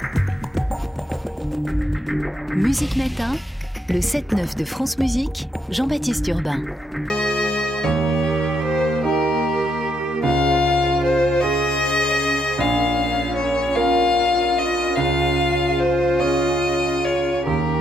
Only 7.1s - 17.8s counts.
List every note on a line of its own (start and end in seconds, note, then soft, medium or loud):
7.10 7.81 C#2 soft
7.10 7.86 G#3 medium
7.10 7.81 F4 soft
7.10 7.82 F4 medium
7.10 7.81 G#4 soft
7.10 7.87 G#4 medium
7.10 7.85 C5 medium
7.10 7.86 D#5 medium
7.84 10.20 D#2 medium
7.84 10.24 A#3 medium
7.84 10.24 G4 medium
7.84 9.04 G4 medium
7.84 10.24 A#4 medium
7.84 8.63 C#5 medium
8.64 9.03 C5 medium
9.04 10.20 D#4 soft
9.04 10.20 G4 soft
9.04 10.22 G4 medium
9.04 9.83 A#4 medium
10.23 12.55 C#2 medium
10.23 14.96 C#4 medium
10.23 11.44 F4 medium
10.23 12.59 G#4 medium
10.23 12.59 C5 medium
10.23 10.99 F5 medium
11.04 11.42 C5 medium
11.41 12.55 F4 soft
11.41 12.55 G#4 medium
11.41 12.61 G#4 medium
11.41 12.61 D#5 medium
12.58 14.93 A#1 medium
12.58 13.78 C#4 medium
12.58 14.98 F4 medium
12.58 14.99 A#4 medium
12.58 13.35 F5 medium
13.36 13.76 C#5 medium
13.75 14.93 C#4 soft
13.75 14.93 A#4 medium
13.75 14.60 F5 medium
13.79 17.44 F4 medium
14.58 14.98 D#5 medium
14.96 17.43 C#2 medium
14.96 17.81 C#4 medium
14.96 17.47 G#4 medium
14.96 15.81 F5 medium
15.79 16.21 C5 medium
16.20 17.43 C#4 soft
16.20 17.43 C#5 soft
16.20 17.06 D#5 medium
17.04 17.46 C#5 medium
17.47 17.81 D#2 soft
17.47 17.81 G4 medium
17.47 17.81 A#4 medium